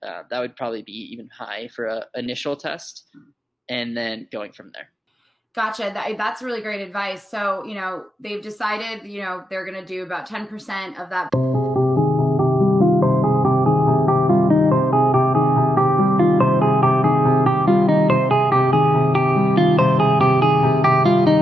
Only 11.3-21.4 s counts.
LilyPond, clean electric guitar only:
\new Staff \with { instrumentName = "Clean electric guitar" } { \time 4/4 \key c \minor \tempo 4 = 142 c''8 aes'8 g'8 aes'4 g'4 f'8 | c''8 aes'8 g'8 aes'4 g'8 f'8 ees'8 | c''8 aes'8 g'8 aes'4 g'4 f'8 | c''8 aes'8 g'8 aes'4 g'8 f'8 ees'8 |
c''8 aes'8 g'8 aes'4 g'4 f'8 | c''8 aes'8 g'8 aes'4 g'8 f'8 ees'8 | }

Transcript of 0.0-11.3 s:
Uh, that would probably be even high for an initial test and then going from there. Gotcha. That, that's really great advice. So, you know, they've decided, you know, they're going to do about 10% of that